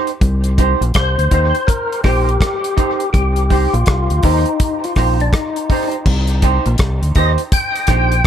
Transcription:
0.07 closed hi-hat
0.21 C2, kick, closed hi-hat
0.44 closed hi-hat
0.58 D#4 G4 C5, kick, closed hi-hat
0.81 A#1, closed hi-hat
0.94 C2 C5, kick, cross-stick, closed hi-hat
1.18 D2, closed hi-hat
1.31 D#2 D#4 G4 C5, kick, closed hi-hat
1.55 closed hi-hat
1.67 A#4, kick, closed hi-hat
1.92 closed hi-hat
2.04 A#1 D#4 G4 C5, kick, cross-stick, open hi-hat
2.29 closed hi-hat
2.41 kick, cross-stick, closed hi-hat
2.64 closed hi-hat
2.77 D#4 G4 C5, kick, closed hi-hat
3.00 closed hi-hat
3.13 C2 G4, kick, closed hi-hat
3.36 closed hi-hat
3.50 D#4 G4 C5, kick, open hi-hat
3.73 A#1 F4, closed hi-hat
3.86 C2, kick, cross-stick, closed hi-hat
4.10 D2, closed hi-hat
4.23 D#2 D#4 G4 C5, kick, open hi-hat
4.46 closed hi-hat
4.60 kick, closed hi-hat
4.84 F4, closed hi-hat
4.96 A#1 D#4 G4 C5, kick, cross-stick, open hi-hat
5.20 D4, closed hi-hat
5.33 D#4, kick, cross-stick, closed hi-hat
5.56 closed hi-hat
5.70 D#4 G4 C5, kick, open hi-hat
5.91 closed hi-hat
6.06 C2, kick, crash
6.27 closed hi-hat
6.42 D#4 G4 C5, kick, closed hi-hat
6.66 A#1, closed hi-hat
6.78 C2, kick, cross-stick, closed hi-hat
7.02 D2, closed hi-hat
7.15 D#2 D#4 G4 C5 D#5, kick, closed hi-hat
7.38 closed hi-hat
7.52 G5, kick, closed hi-hat
7.76 closed hi-hat
7.87 A#1 D#4 G4 C5, kick, cross-stick, closed hi-hat
8.12 closed hi-hat

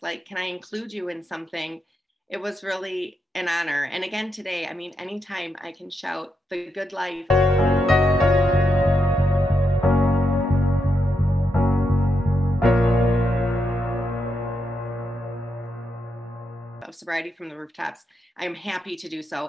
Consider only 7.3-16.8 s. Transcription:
Already playing: F#1 F#4 C#5
7.58 F#3 A#3 C#4
7.89 F#1 F#4 D#5
8.20 F#1 F4 C#5
8.53 F#1
8.86 F#1
9.18 F#1
9.50 F#1
9.83 F#1 F#3 A#3 C#4
10.50 F#1
10.84 F#1
11.19 F#1
11.54 F#1 F#3 A#3 C#4
11.90 F#1
12.26 F#1
12.62 A#1 F4 A#4 C#5

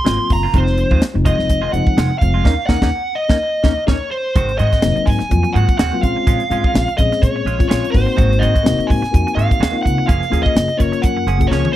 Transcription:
Already playing: C6
0.04 G#1 F#3 A#3 C4 F4, snare, closed hi-hat
0.30 F#1 A#5, muted clean electric guitar stroke, kick, open hi-hat
0.43 A#3 C4 F4
0.53 F1 D#3 F3 G#3 C4 D#4 F4, kick, closed hi-hat
0.57 C5
0.67 muted clean electric guitar stroke, snare
0.78 muted clean electric guitar stroke, closed hi-hat
0.91 D#2 D#3 G#3 C4 F4, kick
1.01 muted upright bass stroke, snare, closed hi-hat
1.13 F1 F3 G#3 C4 D#4, muted clean electric guitar stroke
1.25 D#3 G#3 C4 F4 D#5, kick, closed hi-hat
1.38 F1, muted clean electric guitar stroke, snare
1.49 muted clean electric guitar stroke, kick, closed hi-hat
1.62 D#3 G#3 C4 F4
1.72 F1 F3 G#3 C4 D#4 F#5, muted clean electric guitar stroke, closed hi-hat
1.87 muted upright bass stroke, kick
1.97 F1 D#3 G#3 C4 F4, snare, closed hi-hat
2.10 muted clean electric guitar stroke
2.18 F1 F3 F5, muted clean electric guitar stroke, kick, closed hi-hat
2.22 G#3 C4 F4
2.34 G#3 C4 F4
2.44 D#2 A#3 C#4 D#4, kick, snare
2.67 D#2 A#3 C#4 D#4 F#5, kick, snare
2.82 D#2 A#3 C#4 D#4, kick, snare
3.15 D#5
3.29 D#2 A#3 C#4 D#4, kick, snare
3.63 D#2 A#3 C#4 D#4, kick, snare
3.87 D#2 A#3 C#4 D#4 C#5, kick, snare
4.11 C5
4.36 G#1 D#3 G#3 C4 F#4, kick, closed hi-hat
4.49 closed hi-hat
4.58 G#2 D#3 G#3 C4 F#4 D#5, closed hi-hat
4.72 G#3 C4 F#4, kick, snare, closed hi-hat
4.82 F#1 F#3 A#3 C4 D#4, muted clean electric guitar stroke, snare, closed hi-hat
4.96 muted clean electric guitar stroke, muted upright bass stroke, closed hi-hat
5.05 G#2 G#5, muted clean electric guitar stroke, kick, open hi-hat
5.19 muted clean electric guitar stroke, muted upright bass stroke, snare, closed hi-hat
5.29 F2 F#3 A#3 C4 F4, kick, closed hi-hat
5.43 muted clean electric guitar stroke, closed hi-hat
5.53 G#2 D#3 G#3 C4 F#4 F#5, closed hi-hat
5.68 muted clean electric guitar stroke, kick, closed hi-hat
5.78 D#2 D#3 G#3 C4 F#4 F#5, snare, closed hi-hat
5.92 F#3 A#3 C4 F4
6.02 A#1 G#3 C4 C#4 F4 F5, muted clean electric guitar stroke, kick, closed hi-hat
6.16 muted clean electric guitar stroke
6.27 A#1 G#3 C#4 F4, kick, closed hi-hat
6.40 closed hi-hat
6.50 G#2 G#3 C4 C#4 F4, closed hi-hat
6.64 C#4 F4, kick
6.74 A#1, muted clean electric guitar stroke, snare, closed hi-hat
6.88 muted clean electric guitar stroke, closed hi-hat
6.97 A#1 G#3 C4 C#4 G#4 D#5, muted clean electric guitar stroke, kick, closed hi-hat
7.12 muted clean electric guitar stroke, snare, closed hi-hat
7.22 A#2 C#5, kick, closed hi-hat
7.36 muted clean electric guitar stroke
7.45 A#1 G#3 C#4 F4, closed hi-hat
7.58 G#3 C4 C#4 F4, muted clean electric guitar stroke, kick, closed hi-hat
7.69 A#1 G#3 C#4 F4 C#5, snare, closed hi-hat
7.84 closed hi-hat
7.91 G#1 A#3 C4 D#4 F#4 C5, muted clean electric guitar stroke, kick, open hi-hat
8.06 muted clean electric guitar stroke
8.17 G#1 D#3 G#3 C4 F#4, kick, closed hi-hat
8.33 closed hi-hat
8.39 G#2 D#3 G#3 C4 F#4 D#5, closed hi-hat
8.54 G#3 C4 F#4, kick, closed hi-hat
8.63 F#1 A#3 C4 D#4 F#4, muted clean electric guitar stroke, snare, closed hi-hat
8.79 muted upright bass stroke, muted clean electric guitar stroke, closed hi-hat
8.87 G#2 G#5, muted clean electric guitar stroke, kick, open hi-hat
9.02 muted upright bass stroke, muted clean electric guitar stroke, snare, closed hi-hat
9.11 F2 A#3 C4 D#4 F#4, kick, closed hi-hat
9.27 muted clean electric guitar stroke, closed hi-hat
9.35 G#2 D#3 G#3 C4 F#4 F5
9.39 closed hi-hat
9.50 muted clean electric guitar stroke, kick, closed hi-hat
9.60 D#2 D#3 G#3 C4 F#4, snare, closed hi-hat
9.71 A#3 C4 D#4 F4
9.83 C#2 F#5, muted clean electric guitar stroke, kick
9.87 closed hi-hat
9.98 muted clean electric guitar stroke
10.07 F#1 F3 A#3 C#4 G#4 F5, kick, closed hi-hat
10.23 closed hi-hat
10.30 D#2 F3 A#3 C#4 F4 G#4, closed hi-hat
10.43 A#3 C#4 G#4 D#5, kick
10.55 F#1, muted clean electric guitar stroke, snare, closed hi-hat
10.68 muted clean electric guitar stroke, closed hi-hat
10.77 F#1 A#3 C#4 F4 A#4 C#5, muted clean electric guitar stroke, kick, closed hi-hat
10.92 muted clean electric guitar stroke, closed hi-hat
11.02 F#2 F#5, kick, closed hi-hat
11.17 muted clean electric guitar stroke
11.27 F#1 F3 A#3 C#4 G#4, closed hi-hat
11.38 A#3 C#4 F4 G#4, muted clean electric guitar stroke, kick, closed hi-hat
11.48 C#2 F3 A#3 C#5, snare
11.52 C#4 G#4
11.65 high tom

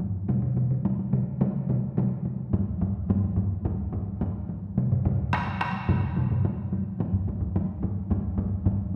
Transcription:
0.00 taiko high
0.15 taiko high
0.28 taiko mid, taiko high
0.42 taiko mid, taiko high
0.56 taiko mid, taiko high
0.71 taiko mid, taiko high
0.85 taiko high
0.99 taiko high
1.13 taiko mid, taiko high
1.28 taiko high
1.41 taiko mid, taiko high
1.56 taiko high
1.69 taiko mid, taiko high
1.84 taiko high
1.97 taiko mid, taiko high
2.12 taiko high
2.25 taiko high
2.40 taiko high
2.53 taiko low-mid, taiko high
2.69 taiko high
2.81 taiko low-mid, taiko high
2.96 taiko high
3.09 taiko low-mid, taiko high
3.24 taiko high
3.37 taiko low-mid, taiko high
3.52 taiko high
3.65 taiko low-mid, taiko high
3.79 taiko high
3.93 taiko low-mid, taiko high
4.08 taiko high
4.21 taiko low-mid, taiko high
4.36 taiko high
4.49 taiko high
4.63 taiko high
4.78 taiko low-mid, taiko mid, taiko high
4.91 taiko low-mid, taiko mid, taiko high
5.05 taiko low-mid, taiko mid, taiko high
5.20 taiko high
5.33 taiko rim, taiko high
5.47 taiko high
5.61 taiko rim, taiko high
5.75 taiko high
5.89 taiko low-mid, taiko mid, taiko high
6.03 taiko high
6.16 taiko low-mid, taiko mid, taiko high
6.30 taiko low-mid, taiko mid, taiko high
6.45 taiko high
6.59 taiko high
6.73 taiko high
6.87 taiko high
6.99 taiko low-mid, taiko high
7.13 taiko low-mid, taiko high
7.27 taiko low-mid, taiko high
7.41 taiko low-mid, taiko high
7.56 taiko high
7.82 taiko low-mid, taiko high
8.10 taiko low-mid, taiko high
8.25 taiko high
8.38 taiko low-mid, taiko high
8.53 taiko high
8.66 taiko low-mid, taiko high
8.81 taiko high

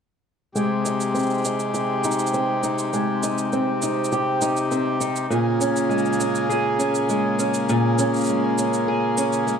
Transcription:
0.55 C3 G#3 G4, cabasa
0.85 D#4, cabasa
1.00 cabasa
1.14 C4, cabasa
1.19 cabasa
1.23 cabasa
1.26 cabasa
1.30 cabasa
1.34 cabasa
1.38 cabasa
1.41 D#4, cabasa
1.45 cabasa
1.59 cabasa
1.74 G4, cabasa
2.04 D#4, cabasa
2.11 cabasa
2.19 cabasa
2.27 cabasa
2.34 C4, cabasa
2.63 D#4, cabasa
2.79 cabasa
2.93 G#3, cabasa
3.23 D#4, cabasa
3.38 cabasa
3.52 C4, cabasa
3.82 D#4, cabasa
4.04 cabasa
4.12 G4, cabasa
4.42 D#4, cabasa
4.57 cabasa
4.71 C4, cabasa
5.00 D#4, cabasa
5.16 cabasa
5.30 A#2 C#3 A#3 G#4, cabasa
5.60 C#4, cabasa
5.76 cabasa
5.89 G#3, cabasa
5.98 cabasa
6.05 cabasa
6.13 cabasa
6.19 C#4, cabasa
6.35 cabasa
6.49 G#4, cabasa
6.79 C#4, cabasa
6.95 cabasa
7.09 G#3, cabasa
7.39 C#4, cabasa
7.54 cabasa
7.69 A#2, cabasa
7.99 C#4, cabasa
8.14 cabasa
8.16 cabasa
8.18 cabasa
8.21 cabasa
8.24 cabasa
8.26 cabasa
8.28 G#3, cabasa
8.58 C#4, cabasa
8.73 cabasa
8.88 G#4
9.17 C#4, cabasa
9.33 cabasa
9.47 G#3, cabasa

